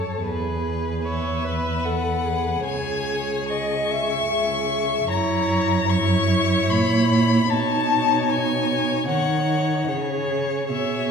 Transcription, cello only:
0, 0, Header, 1, 2, 480
1, 0, Start_track
1, 0, Key_signature, 4, "major"
1, 0, Tempo, 798935
1, 152, Time_signature, 3, 2, 24, 8
1, 1589, Tempo, 836820
1, 2549, Tempo, 793651
1, 5909, Tempo, 829876
1, 6623, End_track
2, 0, Start_track
2, 0, Title_t, "Cello"
2, 0, Program_c, 0, 42
2, 0, Note_on_c, 0, 42, 43
2, 126, Note_off_c, 0, 42, 0
2, 147, Note_on_c, 0, 40, 44
2, 1563, Note_off_c, 0, 40, 0
2, 1585, Note_on_c, 0, 37, 49
2, 2999, Note_off_c, 0, 37, 0
2, 3024, Note_on_c, 0, 42, 58
2, 3994, Note_on_c, 0, 46, 54
2, 4003, Note_off_c, 0, 42, 0
2, 4464, Note_off_c, 0, 46, 0
2, 4468, Note_on_c, 0, 47, 59
2, 5435, Note_on_c, 0, 51, 53
2, 5444, Note_off_c, 0, 47, 0
2, 5909, Note_off_c, 0, 51, 0
2, 5913, Note_on_c, 0, 49, 55
2, 6387, Note_on_c, 0, 47, 46
2, 6396, Note_off_c, 0, 49, 0
2, 6623, Note_off_c, 0, 47, 0
2, 6623, End_track
0, 0, End_of_file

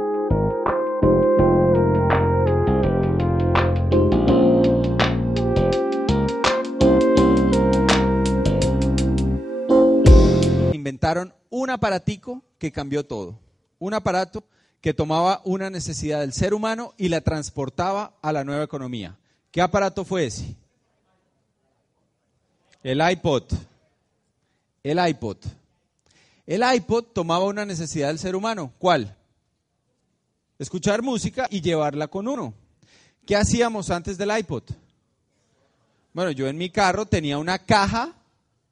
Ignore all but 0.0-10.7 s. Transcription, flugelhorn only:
0, 0, Header, 1, 2, 480
1, 0, Start_track
1, 0, Key_signature, -4, "minor"
1, 0, Tempo, 722892
1, 921, Time_signature, 4, 2, 24, 8
1, 7121, End_track
2, 0, Start_track
2, 0, Title_t, "Flugelhorn"
2, 0, Program_c, 0, 56
2, 0, Note_on_c, 0, 68, 97
2, 185, Note_off_c, 0, 68, 0
2, 198, Note_on_c, 0, 70, 96
2, 422, Note_off_c, 0, 70, 0
2, 439, Note_on_c, 0, 72, 107
2, 663, Note_off_c, 0, 72, 0
2, 676, Note_on_c, 0, 72, 112
2, 1155, Note_on_c, 0, 70, 102
2, 1165, Note_off_c, 0, 72, 0
2, 1634, Note_on_c, 0, 68, 96
2, 1644, Note_off_c, 0, 70, 0
2, 1876, Note_on_c, 0, 67, 88
2, 1886, Note_off_c, 0, 68, 0
2, 2112, Note_off_c, 0, 67, 0
2, 2116, Note_on_c, 0, 65, 83
2, 2572, Note_off_c, 0, 65, 0
2, 3564, Note_on_c, 0, 67, 103
2, 4042, Note_on_c, 0, 70, 96
2, 4052, Note_off_c, 0, 67, 0
2, 4277, Note_off_c, 0, 70, 0
2, 4281, Note_on_c, 0, 72, 100
2, 4387, Note_off_c, 0, 72, 0
2, 4521, Note_on_c, 0, 72, 110
2, 4999, Note_on_c, 0, 70, 103
2, 5009, Note_off_c, 0, 72, 0
2, 5960, Note_off_c, 0, 70, 0
2, 7121, End_track
0, 0, End_of_file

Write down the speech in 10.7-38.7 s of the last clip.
inventaron un aparatico que cambió todo. Un aparato que tomaba una necesidad del ser humano y la transportaba a la nueva economía. ¿Qué aparato fue ese? El iPod. El iPod. El iPod tomaba una necesidad del ser humano. ¿Cuál? Escuchar música y llevarla con uno. ¿Qué hacíamos antes del iPod? Bueno, yo en mi carro tenía una caja